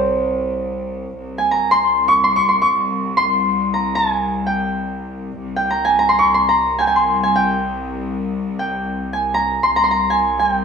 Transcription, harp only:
Already playing: C5 G5 A#5
1.38 G#5
1.51 A#5
1.71 C6
2.08 C#6
2.24 C6
2.36 C#6
2.49 C6
2.62 C#6
3.17 C6
3.74 A#5
3.95 G#5
4.47 G5
5.56 G5
5.70 A#5
5.85 G#5
5.99 A#5
6.09 C6
6.19 C#6
6.34 C6
6.49 A#5
6.79 G5 G#5
6.87 G#5
6.96 C6
7.23 G#5
7.36 G5
8.59 G5
9.13 G#5
9.34 A#5
9.63 C6
9.76 A#5
9.84 C6
9.91 A#5
10.10 G#5
10.39 G5

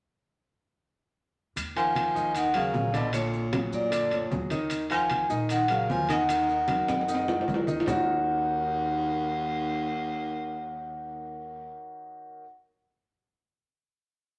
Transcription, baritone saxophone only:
1.77 F3
2.36 D#3
2.56 C#3
2.95 B2
3.14 A#2
3.73 A#2
4.13 A#2
4.91 F3
5.51 D#3
5.70 C#3
5.90 F3
6.09 D#3
7.87 D#2

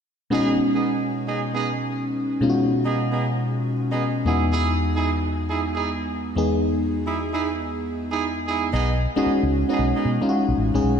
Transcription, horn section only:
0.31 B3 D#4 G#4
0.74 B3 D#4 G#4
1.27 B3 D#4 G#4
1.53 B3 D#4 G#4
2.85 B3 D#4 G#4
3.11 B3 D#4 G#4
3.90 B3 D#4 G#4
4.26 D#4 E4 G#4
4.52 D#4 E4 G#4
4.95 D#4 E4 G#4
5.48 D#4 E4 G#4
5.74 D#4 E4 G#4
7.06 D#4 E4 G#4
7.32 D#4 E4 G#4
8.11 D#4 E4 G#4
8.47 D#4 E4 G#4
8.73 B3 D#4 G#4
9.16 B3 D#4 G#4
9.69 B3 D#4 G#4
9.95 B3 D#4 G#4

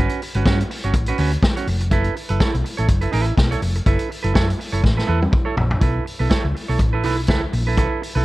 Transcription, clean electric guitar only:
Already playing: C#4
0.00 F#4 B4
0.22 muted clean electric guitar stroke
0.35 C#4 F#4 B4
0.46 C#4 F#4 C#5
0.59 muted clean electric guitar stroke
0.70 muted clean electric guitar stroke
0.84 C#4 F#4 C#5
0.95 muted clean electric guitar stroke
1.08 C#4 F#4 B4
1.19 C#4 F#4 B4
1.33 muted clean electric guitar stroke
1.43 muted clean electric guitar stroke
1.56 C#4 F#4 C#5
1.68 muted clean electric guitar stroke
1.81 muted clean electric guitar stroke
1.91 E4 A4 B4
2.16 muted clean electric guitar stroke
2.29 E4 A4 B4
2.40 E4 A4 C#5
2.53 muted clean electric guitar stroke
2.64 muted clean electric guitar stroke
2.77 E4 A4 C#5
2.88 muted clean electric guitar stroke
3.01 E4 A4 B4
3.12 E4 A4 B4
3.27 muted clean electric guitar stroke
3.37 muted clean electric guitar stroke
3.51 E4 A4 C#5
3.62 muted clean electric guitar stroke
3.76 muted clean electric guitar stroke
3.86 E4 A4 B4
4.10 muted clean electric guitar stroke
4.23 E4 A4 B4
4.34 E4 A4 C#5
4.48 muted clean electric guitar stroke
4.59 muted clean electric guitar stroke
4.72 E4 A4 C#5
4.83 muted clean electric guitar stroke
4.97 E4 A4 B4
5.07 E4 A4 B4
5.21 muted clean electric guitar stroke
5.31 muted clean electric guitar stroke
5.45 E4 A4 C#5
5.56 muted clean electric guitar stroke
5.71 muted clean electric guitar stroke
5.81 E4 A4 B4
6.05 muted clean electric guitar stroke
6.19 E4 A4 B4
6.30 E4 A4 C#5
6.45 muted clean electric guitar stroke
6.55 muted clean electric guitar stroke
6.68 E4 A4 C#5
6.80 muted clean electric guitar stroke
6.93 E4 A4 B4
7.04 E4 A4 B4
7.17 muted clean electric guitar stroke
7.28 E4 A4 B4
7.42 muted clean electric guitar stroke
7.53 muted clean electric guitar stroke
7.67 E4 A4 B4
7.77 E4 A4 B4
8.02 muted clean electric guitar stroke
8.15 E4 A4 B4

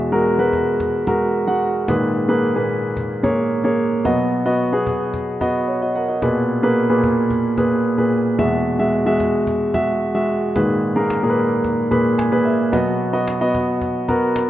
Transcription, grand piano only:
Already playing: E2 B2 G#3 F#4 E5
0.12 G#3 F#4 A#4
0.39 G#3 F#4 B4
1.07 G#3 F#4 A#4
1.47 G#3 F#4 F#5
1.88 G#2 A#2 D#3 G#4 B4
2.28 A#3 G#4 B4
2.55 A#2 G#4 B4
3.23 A#3 G#4 C#5
3.64 A#3 G#4 C#5
4.05 B2 F#3 B3 F#4 D#5
4.46 B3 F#4 D#5
4.72 B3 F#4 G#4
5.41 B3 F#4 D#5
5.68 C#5
5.82 F#4 D#5
5.96 A#4 F#5
6.08 F#4 D#5
6.22 A#2 B2 G#4 B4
6.63 A#3 G#4 B4
6.89 A#2 G#4 B4
7.57 A#2 G#4 B4
7.98 A#2 G#4 B4
8.38 E2 B2 G#3 F#4 E5
8.79 G#3 F#4 E5
9.06 G#3 F#4 E5
9.74 G#3 F#4 E5
10.14 G#3 F#4 E5
10.55 G#2 A#2 D#3 G#4 B4
10.96 A#3 G#4 A#4
11.23 A#2 G#4 A#4
11.30 B4
11.91 A#2 G#4 B4 B5
12.18 G#5
12.32 A#2 G#4 B4
12.45 E5
12.72 B2 F#3 B3 F#4 D#5
13.13 B3 F#4 D#5
13.41 B3 F#4 D#5
14.08 B3 F#4 A#4

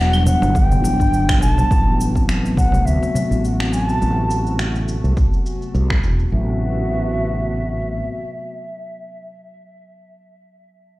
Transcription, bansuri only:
Already playing: F#5
0.26 F#5
0.55 G5
1.42 A5
2.58 F#5
2.86 E5
3.73 G#5
3.89 A5
6.32 E5

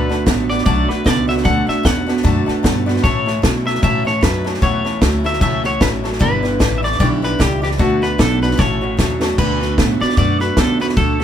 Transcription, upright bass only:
Already playing: D2
0.27 A1
0.66 B1
0.89 muted upright bass stroke
1.06 C#2
1.45 D2
1.68 muted upright bass stroke
1.85 E2
2.24 F#2
2.48 muted upright bass stroke
2.64 G2
3.04 A2
3.43 B2
3.83 A2
4.23 F#2
4.62 E2
5.02 D2
5.41 C#2
5.81 A1
6.21 G1
6.60 A1
7.00 B1
7.40 C#2
7.79 D2
8.19 B1
8.59 A1
8.99 E2
9.38 D2
9.78 A2
10.01 muted upright bass stroke
10.17 F#2
10.57 E2
10.97 D2

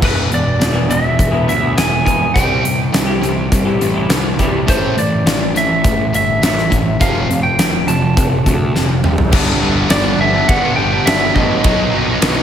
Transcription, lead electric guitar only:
0.05 B4
0.34 D5
0.91 E5
1.49 E5
1.78 G#5
2.06 G#5
2.34 G5
4.70 C5
4.99 D5
5.57 E5
6.15 E5
6.44 E5
7.01 F5
7.43 G5
7.88 A5
9.91 D5
10.21 E5
10.48 F#5
10.76 G5
11.06 E5
11.35 D#5

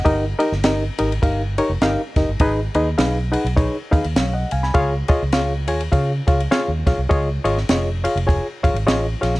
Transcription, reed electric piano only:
Already playing: F#5
0.05 D#4 G4 A#4 D#5
0.39 D#4 G4 A#4 D#5
0.64 D#4 G4 A#4 D#5
0.99 D#4 G4 A#4 D#5
1.22 D#4 G4 A#4 F5
1.58 D#4 G4 A#4 C#5
1.82 D#4 G4 A#4 F5
2.17 D#4 G4 A#4 D#5
2.41 D#4 G#4 B4 D#5
2.75 D#4 G#4 B4 D#5
2.98 D#4 G#4 B4 F5
3.32 D#4 G#4 B4 F#5
3.56 D#4 G#4 B4 C#5
3.91 D#4 G#4 B4 F5
4.16 C#5 F5
4.33 D#5 F#5
4.52 F5 G#5
4.63 G#5 B5
4.74 F4 G#4 C#5 F5
5.09 F4 G#4 C#5 D#5
5.33 F4 G#4 C#5 F5
5.68 F4 G#4 C#5 G#5
5.92 F4 G#4 C#5 F5
6.27 F4 G#4 C#5 F5
6.51 F4 G#4 C#5 F5
6.87 F4 G#4 C#5 F5
7.09 F4 G#4 C#5 D#5
7.44 F4 G#4 C#5 D#5
7.70 F4 G#4 C#5 D#5
8.04 F4 G#4 C#5 F5
8.27 F4 G#4 C#5 G#5
8.63 F4 G#4 C#5 F5
8.87 F4 G#4 C#5 D#5
9.21 F4 G#4 C#5 F5

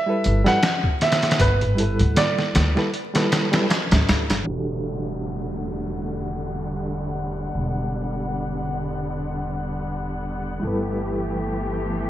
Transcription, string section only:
4.46 D3 G3 A3 F#5
7.56 B3
10.61 E3 A3 G4

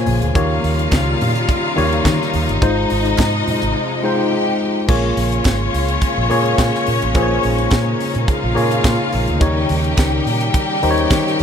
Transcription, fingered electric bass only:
0.07 A#1
0.22 D2
0.35 D#2
0.64 D#2
0.92 C#2
1.21 A#2
1.78 D#2
2.05 D#3
2.34 D#2
2.49 G1
2.62 G#1
2.91 G#1
3.19 G#2
3.62 G#1
4.89 A#1
5.17 A#1
5.45 G#1
5.74 C#2
6.18 A#1
6.31 A#2
6.58 A#2
6.88 A#2
7.03 A1
7.15 A#1
7.45 A#1
7.72 A#2
8.16 A#2
8.44 A#1
8.57 A#2
8.85 A#2
9.14 A#1
9.29 D2
9.41 D#2
9.70 D#2
9.98 C#2
10.27 A#2
10.83 D#2
11.11 D#3

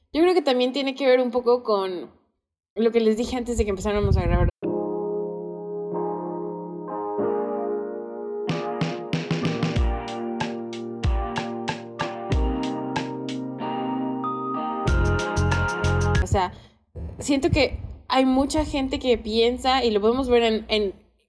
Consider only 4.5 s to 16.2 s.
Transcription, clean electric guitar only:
4.64 F3 D#4 G#4
4.69 C5
5.92 F3 D#4 G#4 C5
6.88 D#4 G#4 C5
7.19 A#3 F4 G#4
7.24 D5
8.47 A#3 F4 G#4 D5
9.43 F4 G4 D5
9.75 A#3 F4
9.79 G4 D5
11.03 A#3 F4 G4 D5
11.99 F4 G4 D5
12.30 C3 A#3 D#4
12.36 G4
13.59 C3 A#3 D#4 G4
14.54 A#3 D#4 G4
14.87 F3 D#4 G#4 C5
15.19 F3 D#4 G#4 C5
15.36 D#4 G#4 C5
15.50 F3 D#4 G#4 C5
15.82 F3 D#4 G#4 C5
15.99 D#4 G#4 C5

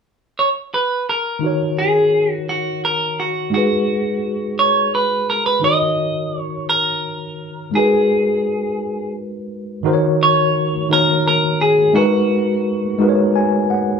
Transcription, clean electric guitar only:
0.39 C#5
0.74 B4
1.09 A#4
1.79 G#4
2.32 F#4
2.49 F#4
2.85 A#4
3.20 F#4
3.54 F#4
4.59 C#5
4.95 B4
5.30 A#4
5.46 B4
5.64 D#5
6.39 C#5
6.69 A#4
7.75 G#4
10.23 C#5
10.93 A#4
11.28 A#4
11.61 G#4
11.96 F#4

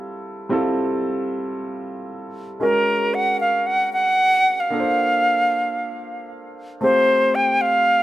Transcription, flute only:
2.62 A#4
3.14 F#5
3.40 F5
3.67 F#5
3.93 F#5
4.60 F5
6.82 C5
7.35 G5
7.61 F5

